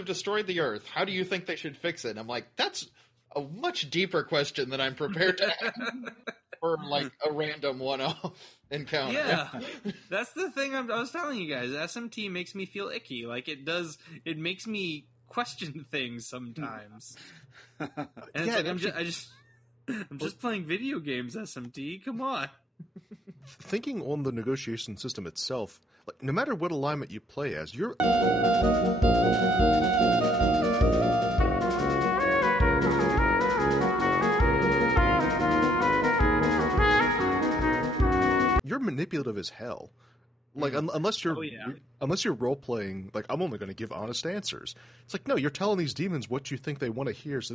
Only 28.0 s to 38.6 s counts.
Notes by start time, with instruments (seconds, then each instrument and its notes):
28.02 euphonium F#3 A#3, alto saxophone F5, snare
28.11 snare
28.20 tuba A#1, euphonium F#3 A#3, alto saxophone F#5, snare
28.41 euphonium F#3 A#3, alto saxophone F5, snare
28.52 snare
28.60 tuba D#2, euphonium F#3 A#3, alto saxophone D#5, kick, snare
28.73 snare
28.82 euphonium F#3 A#3, snare
29.02 tuba A#1, euphonium F#3 A#3, alto saxophone F5, kick
29.13 snare
29.21 euphonium F#3 A#3, alto saxophone F#5, snare
29.32 snare
29.40 euphonium F#3 A#3, snare
29.51 snare
29.57 tuba D#2, euphonium F#3 A#3, alto saxophone F5, kick
29.72 snare
29.80 euphonium F#3 A#3, alto saxophone F#5, snare
29.92 snare
29.98 tuba A#1, euphonium F#3 A#3, alto saxophone F5, snare
30.11 snare
30.20 euphonium F#3 A#3, alto saxophone D#5, snare
30.32 snare
30.39 tuba D#2, euphonium F#3 A#3, alto saxophone F5, kick, snare
30.53 snare
30.61 euphonium F#3 A#3, alto saxophone D5, snare
30.72 snare
30.79 tuba A#1, euphonium F#3 A#3, alto saxophone D#5, kick
30.91 snare
31.01 euphonium F#3 A#3, alto saxophone F5, snare
31.11 snare
31.19 euphonium F#3 A#3, snare
31.30 snare
31.38 tuba F#1, alto saxophone F#4, trumpet F#4, kick
31.43 trumpet F#4, alto saxophone F#4
31.49 trumpet F#4, alto saxophone F#4
31.60 euphonium F#3 A#3, trumpet F4, alto saxophone F4, snare
31.69 snare
31.78 tuba C#2, trumpet F#4, alto saxophone F#4, snare
31.89 snare
32.00 euphonium F#3 A#3, snare
32.19 tuba F#1, trumpet C#5, alto saxophone C#5, snare
32.30 snare
32.41 euphonium F#3 A#3, alto saxophone B4, trumpet B4, snare
32.60 tuba C#2, alto saxophone A#4, trumpet A#4, kick
32.80 euphonium F#3 A#3, trumpet A#4, alto saxophone A#4, snare
32.85 alto saxophone G#4, trumpet G#4
32.90 alto saxophone A#4, trumpet A#4, snare
32.99 euphonium F#3 A#3, trumpet G#4, alto saxophone G#4, snare
33.08 snare
33.17 tuba F#1, alto saxophone A#4, trumpet A#4, kick
33.39 euphonium F#3 A#3, alto saxophone B4, trumpet B4, snare
33.49 snare
33.57 tuba C#2, trumpet G#4, alto saxophone G#4, snare
33.70 snare
33.80 euphonium F#3 A#3, trumpet F#4, alto saxophone F#4, snare
33.98 tuba F#1, alto saxophone F#4, trumpet F#4, snare
34.11 snare
34.20 euphonium F#3 A#3, trumpet G#4, alto saxophone G#4, snare
34.31 snare
34.39 tuba C#2, trumpet A#4, alto saxophone A#4, kick
34.60 euphonium F#3 A#3, snare
34.71 snare
34.77 euphonium F#3 A#3, snare
34.88 snare
34.97 tuba G#1, trumpet F4, alto saxophone F4, kick
35.19 euphonium D#3 B3, trumpet D#4, alto saxophone D#4, snare
35.29 snare
35.38 tuba D#2, trumpet F4, alto saxophone F4, snare
35.50 snare
35.60 euphonium D#3 B3, snare
35.79 tuba G#1, alto saxophone B4, trumpet B4, snare
35.91 snare
36.01 euphonium D#3 B3, alto saxophone A#4, trumpet A#4, snare
36.12 snare
36.19 tuba D#2, trumpet G#4, alto saxophone G#4, kick
36.39 euphonium D#3 B3, trumpet G#4, alto saxophone G#4, snare
36.50 snare
36.59 euphonium D#3 B3, trumpet F#4, alto saxophone F#4, snare
36.69 snare
36.77 tuba B1, trumpet G#4, alto saxophone G#4, kick
36.89 snare
36.99 euphonium D#3 B3, trumpet A#4, alto saxophone A#4, snare
37.09 snare
37.18 tuba F#2, trumpet F#4, alto saxophone F#4, snare
37.31 snare
37.40 euphonium D#3 B3, trumpet D#4, alto saxophone D#4, snare
37.50 snare
37.58 tuba B1, trumpet D#4, alto saxophone D#4, kick, snare
37.72 snare
37.81 euphonium D#3 B3, snare
37.92 snare
37.99 tuba F#2, alto saxophone F#4, trumpet F#4, kick
38.11 snare
38.21 euphonium D#3 B3, snare
38.30 snare
38.39 euphonium D#3 B3, snare
38.48 snare
38.56 kick